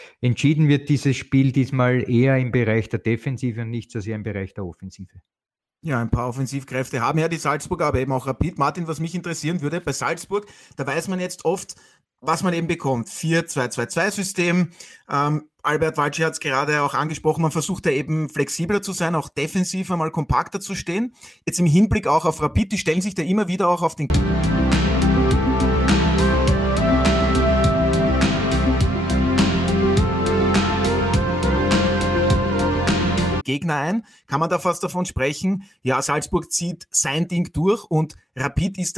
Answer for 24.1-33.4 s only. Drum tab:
HH |x-x-x-x-x-x-x-o-|x-x-x-x-x-x-x-o-|x-x-x-x-x-x-x-o-|x-x-x-x-x-x-x-o-|
CP |----x-------x---|----x-------x---|----x-------x---|----x-------x---|
SD |----o-------o---|----oo------o---|----o-------o---|----oo------o---|
BD |o-------o-------|o-------o-------|o-------o-------|o-------o-------|